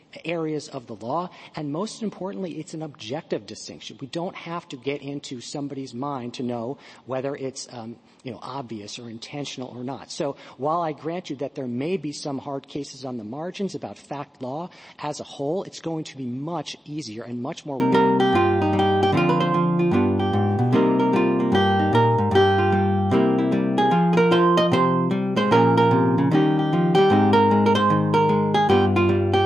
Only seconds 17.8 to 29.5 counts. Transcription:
17.80 18.33 C3 medium
17.80 17.91 G3 soft
17.80 19.14 A#3 soft
17.80 18.34 D#4 soft
17.80 17.93 A#4 soft
17.92 18.72 G3 medium
17.92 18.19 A#4 medium
18.20 18.74 G4 medium
18.33 19.13 G2 medium
18.33 18.60 F4 medium
18.62 19.15 D#4 medium
18.73 19.12 G3 medium
18.79 19.02 G4 medium
19.03 19.10 G4 medium
19.12 19.91 D3 medium
19.12 19.53 F3 soft
19.12 19.92 C4 soft
19.17 19.72 F4 medium
19.29 19.39 B4 medium
19.40 19.94 C5 medium
19.54 19.93 F3 medium
19.79 19.92 F4 soft
19.91 20.32 G2 medium
19.91 20.71 B3 soft
19.91 20.71 D4 soft
19.91 20.72 F4 soft
20.19 20.75 G4 soft
20.33 20.58 G#2 medium
20.59 20.73 B2 medium
20.73 21.52 C3 medium
20.73 21.13 G3 soft
20.73 21.39 A#3 soft
20.73 21.14 D#4 soft
20.73 20.99 A#4 soft
20.99 21.54 A#4 soft
21.13 22.61 G3 medium
21.13 21.79 F4 medium
21.40 23.12 A#3 soft
21.52 21.92 G2 medium
21.52 21.93 G4 medium
21.79 22.31 D#4 soft
21.93 22.18 A#2 medium
21.93 22.33 A#4 medium
22.18 22.31 G#2 medium
22.31 23.11 G2 medium
22.31 23.78 G4 medium
22.58 23.10 F4 soft
22.72 23.12 G3 medium
23.11 23.91 C3 medium
23.11 23.51 G3 soft
23.11 23.91 A#3 soft
23.11 23.37 E4 soft
23.38 23.90 E4 soft
23.52 23.90 G3 medium
23.78 24.12 G#4 medium
23.91 25.10 F3 medium
23.91 24.30 F4 soft
24.13 24.17 G#4 medium
24.17 24.71 A#4 medium
24.31 25.49 F4 medium
24.31 24.57 C5 medium
24.57 24.66 D#5 loud
24.72 25.49 C3 medium
24.72 25.36 C5 loud
25.11 25.36 G3 medium
25.36 25.51 G#3 medium
25.36 25.51 C5 medium
25.51 26.29 A#2 medium
25.51 26.31 F3 soft
25.51 26.29 C#4 soft
25.51 26.30 G#4 soft
25.51 25.76 A#4 medium
25.78 26.31 A#4 medium
25.91 26.16 C3 medium
26.18 26.31 C#3 medium
26.31 27.09 D#3 medium
26.31 26.72 G3 soft
26.31 27.10 C#4 soft
26.31 27.10 D#4 soft
26.31 26.59 G4 soft
26.59 26.94 G4 soft
26.73 26.97 F3 medium
26.95 27.11 G3 medium
26.95 27.33 G4 medium
27.10 28.68 G#2 medium
27.10 27.50 G#3 soft
27.10 28.68 C4 soft
27.10 28.69 D#4 soft
27.33 27.65 A#4 medium
27.51 28.28 G#3 medium
27.66 27.75 A#4 medium
27.75 28.13 C5 loud
27.90 28.68 D#3 medium
28.14 28.54 A#4 medium
28.29 28.67 G#3 medium
28.54 28.69 G#4 medium
28.69 29.45 G2 medium
28.69 29.09 G3 soft
28.69 29.45 B3 soft
28.69 28.95 F4 soft
28.69 28.85 G4 medium
28.96 29.45 F4 medium
29.09 29.45 G3 medium
29.34 29.45 G4 medium

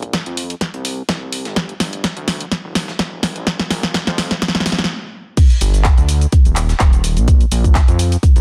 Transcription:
0.00 0.19 A#1 medium
0.00 kick medium
0.00 closed hi-hat medium
0.13 kick loud
0.13 snare loud
0.13 snare medium
0.13 closed hi-hat medium
0.26 0.55 F2 medium
0.26 closed hi-hat soft
0.37 closed hi-hat medium
0.37 open hi-hat loud
0.50 closed hi-hat soft
0.61 kick loud
0.61 snare medium
0.61 closed hi-hat medium
0.74 1.02 C2 medium
0.74 closed hi-hat soft
0.85 closed hi-hat medium
0.85 open hi-hat loud
1.09 1.47 C2 medium
1.09 kick loud
1.09 snare medium
1.09 snare loud
1.09 closed hi-hat medium
1.32 closed hi-hat medium
1.32 open hi-hat loud
1.45 1.74 G1 loud
1.45 snare soft
1.45 closed hi-hat soft
1.56 kick loud
1.56 snare medium
1.56 closed hi-hat medium
1.69 closed hi-hat soft
1.80 2.09 G1 loud
1.80 snare medium
1.80 closed hi-hat medium
1.80 open hi-hat loud
1.93 closed hi-hat soft
2.04 kick loud
2.04 snare loud
2.04 snare medium
2.04 closed hi-hat medium
2.17 2.45 D2 loud
2.17 closed hi-hat soft
2.28 snare medium
2.28 closed hi-hat medium
2.28 open hi-hat loud
2.41 closed hi-hat medium
2.52 kick loud
2.52 snare medium
2.52 closed hi-hat medium
2.64 2.93 D#1 medium
2.75 snare medium
2.75 closed hi-hat medium
2.75 open hi-hat loud
2.88 snare medium
2.99 3.37 D#1 medium
2.99 kick loud
2.99 snare medium
2.99 snare loud
2.99 closed hi-hat medium
3.23 snare medium
3.23 closed hi-hat medium
3.23 open hi-hat loud
3.36 3.64 A#1 loud
3.36 closed hi-hat soft
3.47 kick loud
3.47 snare medium
3.47 closed hi-hat medium
3.60 snare medium
3.60 closed hi-hat soft
3.71 4.00 A#1 loud
3.71 snare medium
3.71 closed hi-hat medium
3.71 open hi-hat loud
3.83 kick medium
3.83 snare medium
3.83 closed hi-hat medium
3.94 kick loud
3.94 snare loud
3.94 closed hi-hat medium
4.07 4.36 F2 loud
4.07 snare medium
4.07 closed hi-hat soft
4.18 snare medium
4.18 closed hi-hat medium
4.18 open hi-hat loud
4.31 snare medium
4.31 closed hi-hat medium
4.31 closed hi-hat soft
4.42 kick loud
4.42 snare loud
4.42 closed hi-hat medium
4.48 snare medium
4.55 4.83 C2 medium
4.55 snare medium
4.55 closed hi-hat soft
4.60 snare medium
4.66 snare loud
4.66 closed hi-hat medium
4.66 open hi-hat loud
4.72 snare medium
4.79 snare medium
4.79 closed hi-hat soft
4.84 snare medium
5.37 kick loud
5.37 closed hi-hat medium
5.37 crash loud
5.37 shaker soft
5.50 closed hi-hat soft
5.50 shaker soft
5.61 5.90 G1 loud
5.61 closed hi-hat medium
5.61 open hi-hat loud
5.61 shaker medium
5.74 closed hi-hat soft
5.74 shaker soft
5.84 kick loud
5.84 snare loud
5.84 clap loud
5.84 closed hi-hat medium
5.84 shaker soft
5.98 6.26 D2 loud
5.98 closed hi-hat soft
5.98 shaker soft
6.09 closed hi-hat medium
6.09 open hi-hat loud
6.09 shaker medium
6.21 closed hi-hat soft
6.21 shaker soft
6.32 kick loud
6.32 closed hi-hat medium
6.32 shaker soft
6.45 6.74 D#1 medium
6.45 closed hi-hat soft
6.45 shaker soft
6.56 clap medium
6.56 closed hi-hat medium
6.56 open hi-hat loud
6.56 shaker medium
6.69 snare medium
6.69 closed hi-hat soft
6.69 shaker soft
6.80 7.18 D#1 medium
6.80 kick loud
6.80 snare loud
6.80 clap loud
6.80 closed hi-hat medium
6.80 shaker soft
6.93 closed hi-hat soft
6.93 shaker soft
7.04 closed hi-hat medium
7.04 open hi-hat loud
7.04 shaker medium
7.17 7.45 A#1 loud
7.17 closed hi-hat soft
7.17 shaker soft
7.28 kick loud
7.28 closed hi-hat medium
7.28 shaker soft
7.41 closed hi-hat soft
7.41 shaker soft
7.52 7.81 A#1 loud
7.52 closed hi-hat medium
7.52 open hi-hat loud
7.52 shaker medium
7.64 kick medium
7.64 closed hi-hat soft
7.64 shaker soft
7.75 kick loud
7.75 snare loud
7.75 clap loud
7.75 closed hi-hat medium
7.75 shaker soft
7.88 8.17 F2 loud
7.88 closed hi-hat soft
7.88 shaker soft
7.99 closed hi-hat medium
7.99 open hi-hat loud
7.99 shaker medium
8.12 closed hi-hat soft
8.12 shaker soft
8.23 kick loud
8.23 closed hi-hat medium
8.23 shaker soft
8.36 8.41 C2 loud
8.36 closed hi-hat soft
8.36 shaker soft

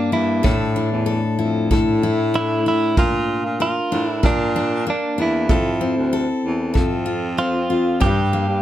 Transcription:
0.00 0.43 G2 medium
0.00 0.51 A#3 medium
0.00 0.11 D4 medium
0.00 0.12 D4 medium
0.00 0.43 G4 medium
0.12 0.42 G2 medium
0.12 0.76 D4 medium
0.12 1.98 E4 medium
0.43 2.96 A2 medium
0.43 0.88 A2 medium
0.43 1.05 A4 medium
0.43 kick loud
0.76 2.34 D4 medium
0.92 1.21 E2 medium
1.06 1.70 A4 medium
1.39 1.68 F2 medium
1.39 2.02 E4 medium
1.71 2.61 A2 loud
1.71 2.97 A4 medium
1.71 kick medium
2.03 2.65 E4 medium
2.34 3.92 D4 medium
2.34 2.67 E4 medium
2.66 2.95 A2 medium
2.66 3.04 E4 medium
2.66 2.98 E4 loud
2.97 3.41 A#2 loud
2.97 3.61 F4 medium
2.97 3.59 A#4 medium
2.97 kick loud
3.45 3.74 A#2 medium
3.60 4.08 F4 loud
3.60 4.22 A#4 medium
3.92 4.21 A2 medium
3.92 4.55 D4 medium
4.08 4.26 E4 loud
4.23 4.88 A#2 loud
4.23 4.84 D4 medium
4.23 5.49 A#4 medium
4.23 kick loud
4.56 5.17 D4 medium
4.87 5.56 A#3 medium
4.87 5.21 D4 medium
5.18 5.47 E2 medium
5.18 5.56 D4 medium
5.18 7.05 E4 medium
5.49 5.93 F2 loud
5.49 6.11 A4 medium
5.49 kick loud
5.81 7.37 C4 medium
5.97 6.26 D2 medium
6.13 6.72 A4 medium
6.45 6.73 E2 medium
6.74 7.66 F2 medium
6.74 8.01 A4 medium
6.74 kick medium
7.06 7.69 F4 medium
7.38 8.08 C4 medium
7.38 7.98 F4 medium
7.70 7.99 F2 medium
7.70 8.08 F4 soft
8.01 8.62 G2 medium
8.01 8.45 G2 loud
8.01 8.62 G4 medium
8.01 8.61 G4 medium
8.01 kick loud
8.33 8.62 A#3 medium
8.48 8.62 G2 medium

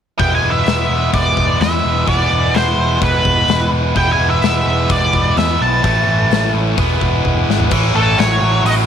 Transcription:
0.18 0.38 E1 medium
0.18 2.06 E3 medium
0.18 2.07 G#3 medium
0.18 2.08 B3 medium
0.18 2.09 E4 medium
0.18 0.34 G5 medium
0.18 kick medium
0.18 open hi-hat soft
0.35 0.51 G#5 medium
0.43 0.62 E1 medium
0.51 1.09 E5 medium
0.66 0.85 E1 medium
0.66 snare medium
0.66 open hi-hat soft
0.89 1.09 E1 medium
1.13 1.32 E1 medium
1.13 1.61 D5 medium
1.13 kick loud
1.13 open hi-hat soft
1.37 1.56 E1 medium
1.37 kick medium
1.60 1.79 E2 medium
1.60 2.08 E5 medium
1.60 snare loud
1.60 open hi-hat medium
1.85 2.03 E1 medium
2.06 2.26 E1 medium
2.06 3.95 E3 medium
2.06 3.94 G#3 medium
2.06 3.95 B3 medium
2.06 3.98 E4 medium
2.06 2.56 D5 medium
2.06 kick medium
2.06 open hi-hat soft
2.31 2.50 E1 medium
2.54 2.74 E1 medium
2.54 2.98 C5 medium
2.54 snare loud
2.54 open hi-hat soft
2.78 2.97 E1 medium
3.02 3.21 E1 medium
3.02 3.69 B4 medium
3.02 kick loud
3.02 open hi-hat soft
3.25 3.44 E1 medium
3.25 kick medium
3.48 3.67 E1 medium
3.48 snare loud
3.48 open hi-hat soft
3.71 3.91 E1 medium
3.95 4.15 E1 medium
3.95 5.84 E3 medium
3.95 5.83 G#3 medium
3.95 5.83 B3 medium
3.95 5.86 E4 medium
3.95 4.11 G5 medium
3.95 kick medium
3.95 open hi-hat soft
4.13 4.28 G#5 medium
4.18 4.38 E1 medium
4.30 4.91 E5 medium
4.42 4.61 E1 medium
4.42 snare medium
4.42 open hi-hat soft
4.66 4.85 E1 medium
4.89 5.09 E1 medium
4.89 5.34 D5 medium
4.89 kick loud
4.89 open hi-hat medium
5.13 5.32 E1 medium
5.13 kick medium
5.37 5.56 E2 medium
5.37 5.59 E5 medium
5.37 snare medium
5.37 open hi-hat soft
5.61 5.80 B1 medium
5.61 6.51 A5 medium
5.83 6.03 A1 medium
5.83 6.76 A2 medium
5.83 6.76 E3 medium
5.83 6.77 A3 medium
5.83 6.77 C#4 medium
5.83 6.78 E4 medium
5.83 kick medium
5.83 open hi-hat soft
6.07 6.26 A1 medium
6.30 6.50 A1 medium
6.30 snare loud
6.30 open hi-hat soft
6.54 6.73 A1 medium
6.77 6.97 E1 medium
6.77 7.70 E3 medium
6.77 7.71 G#3 medium
6.77 7.71 B3 medium
6.77 7.72 E4 medium
6.77 kick loud
6.77 open hi-hat soft
7.01 7.20 E1 medium
7.01 kick medium
7.25 7.44 E1 medium
7.25 kick medium
7.49 7.68 G#1 medium
7.49 snare medium
7.60 floor tom medium
7.71 7.90 A1 medium
7.71 7.93 A2 medium
7.71 7.93 E3 medium
7.71 kick medium
7.71 crash medium
7.95 8.14 A1 medium
7.95 8.16 A2 medium
7.95 8.17 E3 medium
7.95 8.20 A4 medium
8.18 8.38 A1 medium
8.18 8.40 A2 medium
8.18 8.40 F#3 medium
8.18 8.63 C#5 medium
8.18 snare loud
8.18 open hi-hat medium
8.41 8.60 A1 medium
8.41 8.63 A2 medium
8.41 8.63 F#3 medium
8.64 8.83 A1 medium
8.64 8.86 A2 medium
8.64 8.86 F#3 medium
8.64 8.73 D#5 medium
8.64 open hi-hat medium

